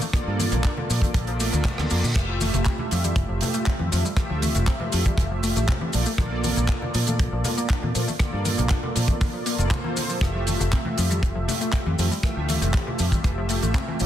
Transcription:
0.01 A3, muted conga, shaker
0.13 D3 A#3 F4 A4 D5, muted fingered electric bass stroke, kick, cross-stick, closed hi-hat, shaker
0.27 G2 F3
0.39 A#3, open hi-hat, high conga, shaker
0.51 A#1 A#3, closed hi-hat, low conga, shaker
0.64 D4, kick, clap, closed hi-hat, shaker
0.77 D3, low conga
0.90 A#2 F3, open hi-hat, shaker
1.02 A3, kick, closed hi-hat, high conga, shaker
1.14 A#1 D3, kick, closed hi-hat, reverse cymbal, shaker
1.27 F3, closed hi-hat
1.40 A3, open hi-hat, shaker
1.52 D2 A#3, closed hi-hat, muted conga, shaker
1.65 A3, kick, clap, closed hi-hat, low conga, shaker
1.78 D2 D3, cross-stick, high conga
1.90 F2 A#3 F4 A4 D5, open hi-hat, muted conga, shaker
2.03 A#2 D3, shaker
2.15 F1 E3 A3 F4 G4 E5, kick, cross-stick, closed hi-hat, crash, shaker
2.29 F3
2.41 A3, open hi-hat, muted conga, high conga, shaker
2.53 F1 A3, closed hi-hat, low conga, shaker
2.65 C4, kick, clap, closed hi-hat, shaker
2.78 E3, low conga
2.91 F2 F3, open hi-hat, shaker
3.04 G3, closed hi-hat, high conga, shaker
3.16 F1 E3, kick, closed hi-hat, shaker
3.29 F1 F3
3.41 A3, open hi-hat, low conga, shaker
3.54 A3, closed hi-hat, shaker
3.66 C4, kick, clap, closed hi-hat, shaker
3.79 F2 E3, high conga
3.92 F2 F3 A3 F4 G4 E5, open hi-hat, shaker
4.05 G3, muted conga, shaker
4.16 E3 A3 F4 G4 E5, kick, cross-stick, closed hi-hat, shaker
4.30 D2 F3
4.42 A3, open hi-hat, high conga, shaker
4.55 F1 A3, closed hi-hat, low conga, shaker
4.67 C4, kick, clap, closed hi-hat, shaker
4.80 E3, low conga
4.92 F2 F3, open hi-hat, shaker
5.06 G3, kick, high conga, shaker
5.18 F1 E3, kick, closed hi-hat, shaker
5.31 F3
5.43 A3, open hi-hat, shaker
5.56 A1 A3, closed hi-hat, muted conga, shaker
5.68 C4, kick, clap, closed hi-hat, low conga, shaker
5.81 E3, high conga
5.93 A#1 F3 A#3 F4 A4 D5, open hi-hat, muted conga, shaker
6.06 A3, shaker
6.18 A#1 D3 A#3 F4 A4 D5, kick, cross-stick, closed hi-hat, shaker
6.31 F3
6.44 A#3, open hi-hat, muted conga, high conga, shaker
6.56 A#1 A#3, closed hi-hat, low conga, shaker
6.68 D4, kick, clap, closed hi-hat, shaker
6.82 D3, low conga
6.94 A#2 F3, open hi-hat, shaker
7.07 A3, closed hi-hat, high conga, shaker
7.19 A#1 D3, kick, closed hi-hat, shaker
7.32 A#1 F3
7.44 A#3, open hi-hat, low conga, shaker
7.57 A#3, closed hi-hat, shaker
7.69 D4, kick, clap, closed hi-hat, shaker
7.83 A#2 D3, high conga
7.95 A#2 F3 A#3 F4 A4 D5, open hi-hat, shaker
8.08 A3, muted conga, shaker
8.19 D3 A#3 F4 A4 D5, kick, cross-stick, closed hi-hat, shaker
8.33 G2 F3
8.45 A#3, open hi-hat, muted conga, high conga, shaker
8.58 A#1 A#3, closed hi-hat, low conga, shaker
8.69 D4, kick, clap, closed hi-hat, shaker
8.83 D3, low conga
8.95 A#2 F3, open hi-hat, shaker
9.08 A3, kick, closed hi-hat, high conga, shaker
9.21 D3, kick, open hi-hat, shaker
9.33 F3
9.46 A#3, open hi-hat, shaker
9.58 F1 A#3 F4 A4 D5, closed hi-hat, muted conga, shaker
9.71 D3 A#3 F4 A4 C5, kick, clap, closed hi-hat, low conga, shaker
9.84 A#3, high conga
9.97 D3, open hi-hat, muted conga, shaker
10.09 F3, shaker
10.21 F1 E3 A3 F4 G4 E5, kick, cross-stick, closed hi-hat, shaker
10.35 F3
10.47 A3, open hi-hat, muted conga, high conga, shaker
10.60 F1 A3, closed hi-hat, low conga, shaker
10.72 C4, kick, clap, closed hi-hat, shaker
10.85 E3, low conga
10.98 F2 F3, open hi-hat, shaker
11.10 G3, closed hi-hat, high conga, shaker
11.23 F1 E3, kick, closed hi-hat, shaker
11.35 F1 F3
11.48 A3, open hi-hat, low conga, shaker
11.61 A3, closed hi-hat, shaker
11.73 C4, kick, clap, closed hi-hat, shaker
11.86 F2 E3, high conga
11.98 F2 F3 A3 F4 G4 E5, open hi-hat, shaker
12.11 G3, muted conga, shaker
12.23 E3 A3 F4 G4 E5, muted fingered electric bass stroke, kick, cross-stick, closed hi-hat, shaker
12.37 D2 F3
12.49 A3, open hi-hat, high conga, shaker
12.61 F1 A3, closed hi-hat, low conga, shaker
12.74 C4, kick, clap, closed hi-hat, shaker
12.87 E3, low conga
12.99 F2 F3, open hi-hat, shaker
13.12 G3, kick, closed hi-hat, high conga, shaker
13.24 F1 E3, kick, closed hi-hat, shaker
13.38 F3
13.49 A3, open hi-hat, shaker
13.62 A1 A3, closed hi-hat, muted conga, shaker
13.74 C4, kick, clap, closed hi-hat, low conga, shaker
13.88 E3, high conga
14.00 A#1 F3 A#3 F4 A4 D5, open hi-hat, muted conga, shaker

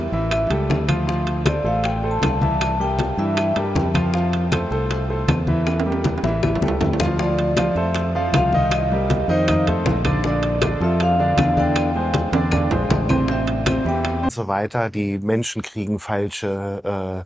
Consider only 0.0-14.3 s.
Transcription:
0.12 A1 E3 E4 E5, high bongo, high conga
0.31 E3 E4 E5, high bongo, high conga, high timbale, claves
0.50 C#2 G3 G4 A4, high bongo, high conga, high timbale
0.69 D2, high bongo, low bongo, high conga, low timbale
0.88 F3 F4 F5, high bongo, high conga, high timbale, claves
1.07 F3 F4 F5, high bongo, high conga
1.27 high bongo, high conga, high timbale
1.45 A3 A4 C5 D5, high bongo, high conga, high timbale, low timbale, claves
1.64 A1 A3 A4 C5 F5, high bongo, high conga
1.84 G5, high bongo, high conga, high timbale
2.03 A3 A4 C5, high conga
2.11 A5
2.22 C2, high bongo, low bongo, high conga, high timbale, low timbale, claves
2.41 E3 E4 E5 A5, high bongo, high conga
2.61 high bongo, high conga, high timbale, claves
2.80 G3 G4 A#4 G5, high conga
2.99 high bongo, high conga, high timbale, low timbale
3.17 G2 E3 E4 E5, high bongo, high conga
3.37 E3 E4 E5, high bongo, high conga, high timbale, claves
3.56 G2 G3 G4 A#4, high bongo, high conga, high timbale
3.75 F2, high bongo, low bongo, high conga, low timbale
3.94 F3 F4 F5, high bongo, high conga, high timbale, claves
4.13 F3 F4 F5, high bongo
4.33 high bongo, high conga, high timbale
4.52 A3 A4 C5, high bongo, high conga, high timbale, low timbale, claves
4.71 C2 A3 A4 C5, high bongo, high conga
4.90 high bongo, high conga, high timbale
5.10 A3 A4 C5, high conga
5.28 E2, high bongo, low bongo, high conga, high timbale, low timbale, claves
5.47 E3 E4 E5, high bongo, high conga
5.67 high bongo, high conga, high timbale, claves
5.80 high timbale
5.86 G3 G4 A#4, high conga
5.92 high timbale
6.04 high bongo, high conga, low timbale
6.18 high timbale
6.23 A1 E3 E4 E5, high bongo, high conga
6.43 E3 E4 E5, high bongo, high conga, claves
6.55 low timbale
6.61 C#2 G3 G4 A4, high bongo, high conga
6.68 low timbale
6.80 D2, low bongo, low conga, low timbale
6.93 low timbale
7.00 F3 F4 F5, low bongo, low conga, claves
7.05 low timbale
7.19 F3 F4 D5 F5, high bongo, high conga
7.38 high bongo, high conga, high timbale
7.57 F3 F4 F5, high bongo, high conga, high timbale, low timbale, claves
7.75 F2 A3 A4 C5 E5, high bongo, high conga
7.95 high bongo, high conga, high timbale
8.15 F3 F4 F5, high conga
8.33 C2 F3 F4 F5, high bongo, low bongo, high conga, high timbale, low timbale, claves
8.53 D#3 D#4 D#5, high bongo, high conga
8.71 D#5, high bongo, high conga, high timbale, claves
8.92 G3 G4 A#4, high conga
9.10 high bongo, high conga, high timbale, low timbale
9.28 F2 D#3 D#4 C5 D#5, high bongo, high conga
9.48 D#3 D#4 D#5, high bongo, high conga, low conga, high timbale, claves
9.67 A3 A4 C5, high bongo, high conga, low conga, high timbale
9.85 A#1, high bongo, low bongo, high conga, low timbale
10.05 D3 D4 D5, high bongo, high conga, high timbale, claves
10.24 D3 D4 D5, high bongo, high conga
10.43 high bongo, high conga, high timbale
10.62 D3 D4 D5, high bongo, high conga, high timbale, low timbale, claves
10.80 F2 F3 F4 A4 E5, high bongo, high conga
11.00 F5, high bongo, high conga, high timbale
11.20 D3 D4 D5, high conga
11.37 E2 D3 D4 D5, high bongo, low bongo, high conga, high timbale, low timbale, claves
11.57 D3 D4 D5 G5, high bongo, high conga
11.76 high bongo, high conga, high timbale, claves
11.95 G#3 G#4 C5, high conga
12.14 high bongo, high conga, high timbale, low timbale
12.32 E2 D3 D4 D5, high bongo, high conga, high timbale
12.51 D3 D4 D5, high bongo, high conga, low conga, high timbale, claves
12.71 A#1 G#3 G#4 C5, high bongo, high conga, low conga, low timbale
12.89 A1, high bongo, low bongo, high conga, low timbale
13.09 C3 C4 C5, high bongo, high conga, low timbale, claves
13.28 C3 C4 C5 E5, high bongo
13.47 high bongo, high conga, high timbale
13.66 C3 C4 C5, high bongo, high conga, high timbale, low timbale, claves
13.85 E2 E3 E4 G4 G5, high bongo, high conga
14.05 high bongo, high conga, high timbale
14.23 C3 C4 C5, high conga

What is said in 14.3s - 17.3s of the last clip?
so weiter. Die Menschen kriegen falsche